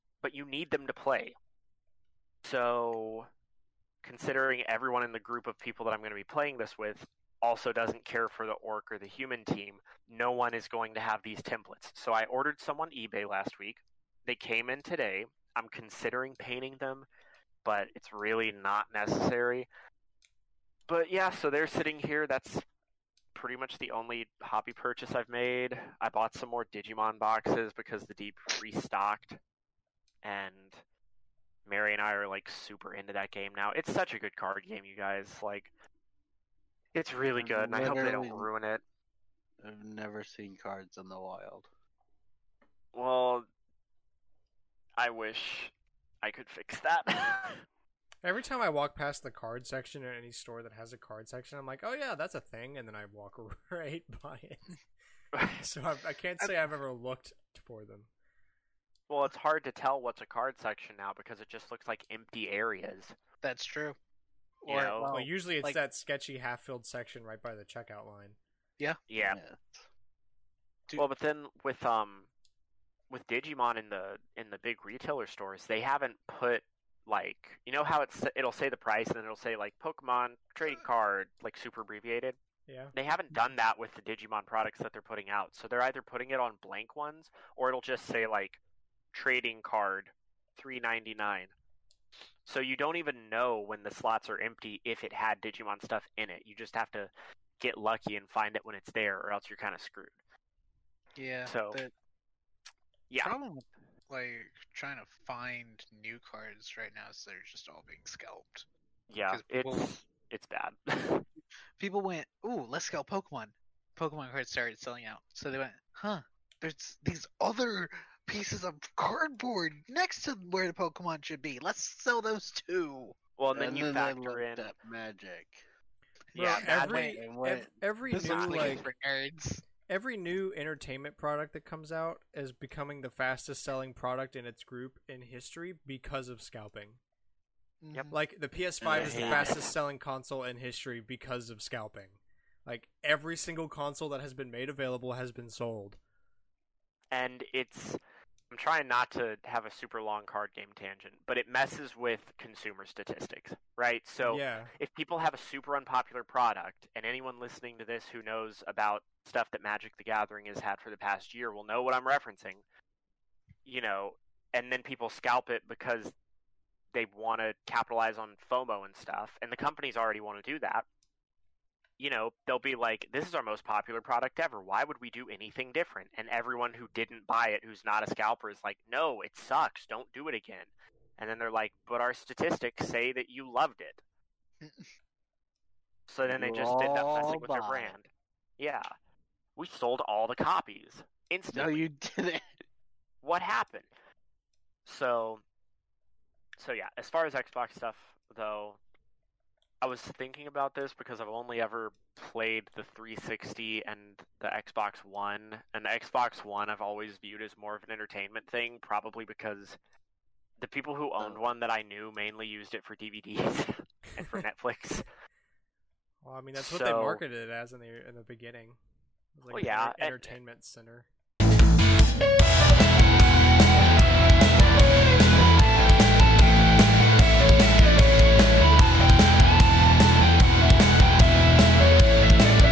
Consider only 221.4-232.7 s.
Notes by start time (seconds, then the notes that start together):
221.40 A1 A2 E3, open hi-hat
221.50 snare
221.59 A1 A2 E3, kick, open hi-hat
221.79 F#1 A2 E3 A3, open hi-hat
221.99 kick, crash
222.21 C#5
222.39 E1 E2 B2 E3 E5, kick, crash
222.59 E1 D5
222.70 kick
222.79 E1 E2 B2 E3 E5, snare, crash
222.97 E1 E2 B2 E3 F#5, kick
223.19 E1 E2 B2 E3, kick, crash
223.60 E1 E2 B2 E3, snare, crash
223.78 E2 B2 E3 G5
223.97 E1 E2 E5, kick, crash
224.01 B2 E3
224.19 E1
224.30 kick
224.39 E1 E2 B2 E3, snare, crash
224.59 E1 E2 B2 E3 D5, kick
224.78 E1 E2 B2 E3 C#5, kick, crash
224.97 C5
225.14 B4
225.19 E1 E2 B2 E3, snare, crash
225.39 E2 B2 E3 B5
225.59 A1 A2 E3 A3 A5, kick, crash
225.77 A1 G5
225.90 kick
225.99 A1 A2 E3 A3, snare, crash
226.19 A1 A2 E3 A3 A5, kick
226.38 A1 A2 E3 A3 G5, kick, crash
226.79 A1 A2 E3 A3, snare, crash
226.99 A2 E3 A3 F#5
227.19 A1 A2 E3 A3 E5, kick, crash
227.40 A1 C#5
227.49 kick
227.59 A1 A2 E3 A3 E5, snare, crash
227.79 A1 A2 E3 A3 D5, kick
227.98 A1 A2 E3 A3 C#5, kick, crash
228.19 kick
228.39 A1 A2 E3 A3 C#5, snare, crash
228.58 D2 A2 E3 A3 B5
228.78 E1 E2 B2 E3 A5, kick, crash
228.99 E1 G5
229.10 kick
229.19 E1 E2 B2 E3, snare, crash
229.40 E1 E2 B2 E3 A5, kick
229.60 E1 E2 B2 E3, kick, crash
230.00 E1 E2 B2 E3, snare, crash
230.20 E2 B2 E3 G5
230.40 E1 E2 B2 E3 F#5, kick, crash
230.61 E1 E5
230.70 kick
230.80 E1 E2 B2 E3 F#5, snare, crash
230.99 E1 E2 B2 E3 G5, kick
231.19 E1 E2 B2 E3 E5, kick, crash
231.59 E1 E2 B2 E3, snare, crash
231.80 E2 B2 E3 C#5
231.99 A1 A2 E3 A3, kick, crash
232.21 A1 E5
232.30 kick
232.40 A1 A2 E3 A3, snare, crash
232.45 D5
232.59 A1 A2 E3 A3, kick
232.64 E5